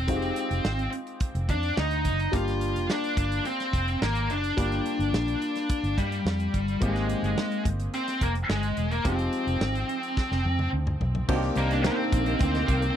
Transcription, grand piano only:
0.07 2.29 G#3 medium
0.07 2.29 C4 medium
0.07 2.29 D#4 medium
0.07 2.30 F4 soft
0.07 0.16 F#4 soft
0.17 2.32 G4 medium
2.32 4.53 G3 medium
2.32 4.53 A#3 soft
2.32 4.53 D4 medium
2.32 4.54 F4 medium
2.32 4.54 G4 medium
4.57 6.77 G3 medium
4.57 6.78 A#3 medium
4.57 6.78 D4 medium
4.57 6.78 F4 soft
4.57 6.78 G4 medium
6.80 9.01 G#3 medium
6.80 9.01 A#3 medium
6.80 9.02 C4 medium
6.80 9.02 D#4 medium
6.80 9.02 G4 medium
9.04 11.24 F3 medium
9.04 11.25 G#3 soft
9.04 11.25 C4 medium
9.04 11.25 D#4 medium
9.04 11.25 G4 medium
11.29 11.79 D#3 medium
11.29 11.79 A#3 medium
11.29 11.79 C4 medium
11.29 11.79 D4 medium
11.29 11.36 F#4 medium
11.36 11.83 G4 loud
11.84 12.84 D#3 medium
11.84 12.85 A#3 medium
11.84 12.85 C4 medium
11.84 12.85 D4 medium
11.84 12.85 A#4 medium

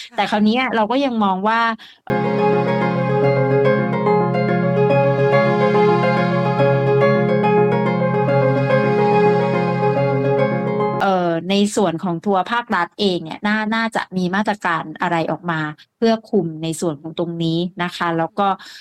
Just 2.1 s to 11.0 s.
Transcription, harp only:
2.10 3.08 G#4 medium
2.10 2.24 C5 medium
2.10 2.66 C#5 loud
2.10 3.22 F5 medium
2.10 2.37 G#5 medium
2.25 2.80 C5 medium
2.38 4.89 G#5 medium
2.68 3.63 C#5 medium
2.81 3.91 C5 medium
3.09 3.49 G#4 medium
3.24 4.33 F5 medium
3.51 4.75 G#4 medium
3.65 4.47 C#5 medium
3.93 4.09 C5 medium
4.06 5.73 C6 medium
4.34 5.31 F5 medium
4.48 5.59 C#5 medium
4.76 5.18 G#4 medium
4.90 6.57 G#5 medium
5.19 6.43 G#4 medium
5.32 6.01 F5 loud
5.61 6.15 C#5 medium
5.74 7.45 C6 medium
6.03 6.99 F5 loud
6.17 7.27 C#5 loud
6.45 6.85 G#4 medium
6.59 7.42 G#5 loud
6.86 8.13 G#4 medium
7.01 8.27 F5 loud
7.28 7.70 C#5 medium
7.44 9.12 G#5 medium
7.71 8.69 C#5 medium
7.86 8.97 C5 loud
8.14 8.56 G#4 medium
8.28 9.96 F5 medium
8.57 9.81 G#4 medium
8.70 9.40 C#5 loud
8.99 9.53 C5 medium
9.13 11.00 G#5 medium
9.41 10.37 C#5 medium
9.54 10.66 C5 medium
9.83 10.23 G#4 medium
9.97 11.00 F5 medium
10.24 11.00 G#4 medium
10.39 11.00 C#5 medium
10.67 10.82 C5 medium
10.80 11.00 C6 medium

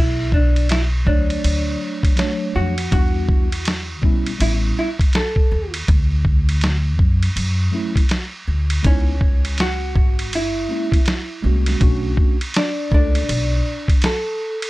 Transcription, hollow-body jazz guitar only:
0.00 0.33 E4 medium
0.34 0.70 D4 medium
0.71 0.81 E4 medium
1.07 2.60 D4 medium
2.56 2.92 F#4 medium
2.93 4.45 F#4 medium
4.42 4.51 E4 medium
4.79 4.89 E4 medium
5.17 5.71 A4 medium
8.87 9.56 C#4 medium
9.61 10.36 F#4 loud
10.35 11.41 E4 medium
12.57 12.93 D4 medium
12.94 14.08 D4 medium
14.06 14.70 A4 medium

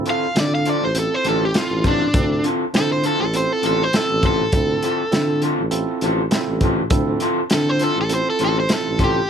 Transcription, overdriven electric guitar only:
0.10 0.37 F5 medium
0.40 0.53 D5 medium
0.55 0.69 F5 medium
0.69 0.83 D5 medium
0.85 0.97 C5 medium
0.99 1.14 A4 medium
1.14 1.26 C5 medium
1.29 1.43 A4 medium
1.45 1.58 G4 medium
1.58 1.85 F4 medium
1.88 2.44 D4 medium
2.77 2.91 A4 loud
2.92 3.05 C5 medium
3.07 3.20 A4 medium
3.21 3.34 A4 loud
3.37 3.53 C5 medium
3.53 3.65 A4 medium
3.66 3.83 A4 loud
3.83 3.96 C5 medium
3.96 4.24 A4 medium
4.26 5.40 A4 loud
7.54 7.69 A4 loud
7.69 7.84 C5 medium
7.84 7.97 A4 medium
8.01 8.12 A4 medium
8.14 8.28 C5 medium
8.30 8.42 A4 medium
8.45 8.58 A4 medium
8.60 8.71 C5 medium
8.74 9.01 A4 medium
9.04 9.29 G4 loud

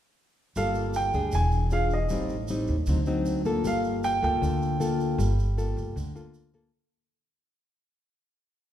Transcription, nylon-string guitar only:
0.57 1.32 G3 soft
0.57 1.11 A#3 soft
0.57 1.11 F4 soft
0.57 1.12 A4 medium
1.14 1.69 D4 medium
1.14 1.69 G#4 medium
1.33 2.09 E3 soft
1.72 1.98 D4 medium
1.72 1.98 F4 medium
1.72 1.98 G#4 medium
2.10 2.86 A2 soft
2.10 2.35 G3 soft
2.10 2.35 C4 soft
2.10 2.36 D#4 medium
2.50 2.76 G3 soft
2.50 2.76 C4 soft
2.50 2.76 D#4 medium
2.88 3.63 D3 medium
2.88 2.99 F#3 medium
2.88 3.00 C4 soft
2.88 3.00 D#4 medium
3.07 3.42 F#3 medium
3.07 3.43 C4 medium
3.07 3.43 D#4 medium
3.45 4.20 A#3 medium
3.45 4.20 F4 medium
3.45 4.20 A4 medium
3.65 4.40 G3 soft
4.23 4.77 A#3 medium
4.23 4.78 F4 medium
4.23 4.78 A4 medium
4.41 5.17 D3 medium
4.80 5.32 A#3 soft
4.80 5.32 F4 medium
4.80 5.32 A4 medium
5.19 5.94 G3 medium
5.57 5.96 A#3 soft
5.57 5.96 F4 medium
5.57 5.96 A4 soft
5.96 6.71 D3 medium
6.15 6.51 A#3 medium
6.15 6.51 F4 medium
6.15 6.51 A4 medium
6.54 6.70 A#3 medium
6.54 6.71 F4 medium
6.54 6.70 A4 medium

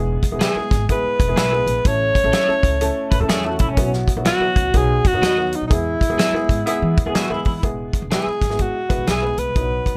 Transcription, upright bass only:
0.00 0.16 E1 loud
0.31 0.38 E1 medium
0.55 muted upright bass stroke soft
0.71 0.85 G#1 medium
1.03 muted upright bass stroke soft
1.20 1.33 E1 medium
1.36 1.60 B1 medium
1.67 1.81 A#1 medium
1.85 2.09 A1 loud
2.24 2.31 A1 medium
2.49 muted upright bass stroke soft
2.63 2.89 C#2 medium
3.11 3.18 A1 medium
3.20 3.27 E2 medium
3.29 3.61 E2 medium
3.60 3.74 C2 medium
3.77 4.01 B1 medium
4.17 4.24 B1 loud
4.40 muted upright bass stroke soft
4.56 4.70 C#2 medium
4.74 4.98 B1 loud
5.04 5.11 F#2 medium
5.13 5.20 F#2 medium
5.22 5.53 D#2 medium
5.61 5.68 B1 medium
5.71 5.94 E2 loud
6.10 6.17 E2 loud
6.33 muted upright bass stroke soft
6.49 6.63 G#2 medium
6.82 6.94 E3 loud
6.97 7.04 E2 loud
7.06 7.13 E2 medium
7.15 muted upright bass stroke soft
7.30 7.42 E2 medium
7.46 7.59 E3 medium
7.63 7.87 E1 medium
8.02 8.09 E1 medium
8.26 muted upright bass stroke soft
8.41 8.67 G#1 medium
8.90 8.97 E1 medium
8.98 9.05 B1 medium
9.07 9.31 B1 medium
9.37 9.52 C2 medium
9.55 9.79 B1 medium

